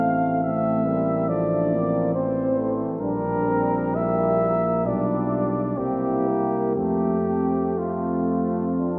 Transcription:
Already playing: A1 A3 C4 F5
0.43 A3 C4 E5
0.87 G3 A#3
1.29 F3 A3 D4 D5
1.72 A#3 C4
2.13 E3 C4 C5
2.57 A3
3.00 A#1 G3 D4 A#4
3.48 C4
3.95 A#3 E4 E5
4.85 B1 G3 D4 F4 D5
5.31 G3
5.78 C2 A#3 C4 E4 G4
6.27 A#3
6.76 F2 A3 C4 G4
7.78 A3 C4 F4
8.79 D4

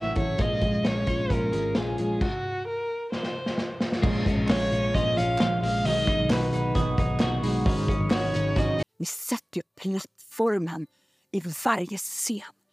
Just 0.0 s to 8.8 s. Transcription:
Already playing: A1 A2 E3 F#3 A3 C#4 E4 F#4 E5
0.16 A1 A3 C#4 E4 C#5, kick, closed hi-hat
0.20 F#3
0.38 A#1 A#2 F3 G#3 C#4 F4 D#5, kick, closed hi-hat
0.61 A#1 G#3 C#4 F4, kick, closed hi-hat
0.84 A#1 F3 G#3 C#4 F4 C#5, snare, closed hi-hat
1.07 A#1 G#3 C#4 F4, kick, closed hi-hat
1.29 A#1 A#2 F3 G#3 C#4 F4 A#4, kick, closed hi-hat
1.52 G#1 G#3 C#4 F4, closed hi-hat
1.75 A#1 F3 G#3 C#4 G#4, snare, closed hi-hat
1.79 F4
1.98 A#1 G#3 C#4 F4, closed hi-hat
2.21 F#4, kick, crash
2.68 A#4
3.12 C5, snare
3.23 snare
3.46 snare
3.58 snare
3.80 snare
3.92 snare
4.03 A#1 A#2 F3 G#3 C#4 F4, kick, crash
4.25 G#3 C#4 F4, kick, hi-hat pedal, open hi-hat
4.37 A#1
4.47 A#1 F3 G#3 C#5, snare, clap, hi-hat pedal, open hi-hat
4.51 C#4 F4
4.71 A#1 G#3 C#4 F4, hi-hat pedal, open hi-hat
4.94 A#1 A#2 F3 G#3 C#4 F4 D#5, kick, hi-hat pedal, open hi-hat
5.17 A#1 G#3 C#4 F4 F5, hi-hat pedal, open hi-hat
5.38 A#1 F3 G#3 C#4 F4, snare, clap, hi-hat pedal, open hi-hat
5.61 A#1 G#3 C#4 F4 F5, hi-hat pedal, open hi-hat
5.84 B1 B2 D#3 F#3 B3 D#4 G#4 D#5, hi-hat pedal, open hi-hat
6.06 F#3 B3 D#4 G#4, kick, hi-hat pedal, open hi-hat
6.19 B1
6.30 B1 F#3 B3 D#4 F#4 G#4 B4, snare, clap, hi-hat pedal, open hi-hat
6.53 B1 F#3 B3 D#4 G#4, hi-hat pedal, open hi-hat
6.75 B1 B2 D#3 F#3 B3 D#4 F#4 G#4 D#6, kick, hi-hat pedal, open hi-hat
6.98 B1 F#3 B3 D#4 G#4, kick, hi-hat pedal, open hi-hat
7.20 B1 F#3 B3 D#4 F#4 G#4 C#6, snare, clap, hi-hat pedal, open hi-hat
7.43 B1 F#3 G#3 B3 D#4 G#4 B5, hi-hat pedal, open hi-hat
7.65 G#1 G#2 C#3 D#3 F#3 C#4 D#4 G#4 C#6, kick, hi-hat pedal, open hi-hat
7.88 F#3 C#4 D#4 G#4, kick, hi-hat pedal, open hi-hat
7.99 G#1
8.10 G#1 F#3 C#4 D#4 F#4 G#4 C#5, snare, clap, hi-hat pedal, open hi-hat
8.33 G#1 F#3 C#4 D#4 G#4, hi-hat pedal, open hi-hat
8.55 G#1 G#2 C#3 F#3 C#4 D#4 F#4 G#4 D#5, kick, hi-hat pedal, open hi-hat
8.78 G#1 C#4 D#4 G#4, hi-hat pedal, open hi-hat

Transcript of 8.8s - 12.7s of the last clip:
Ni sätter ju plattformen i varje scen.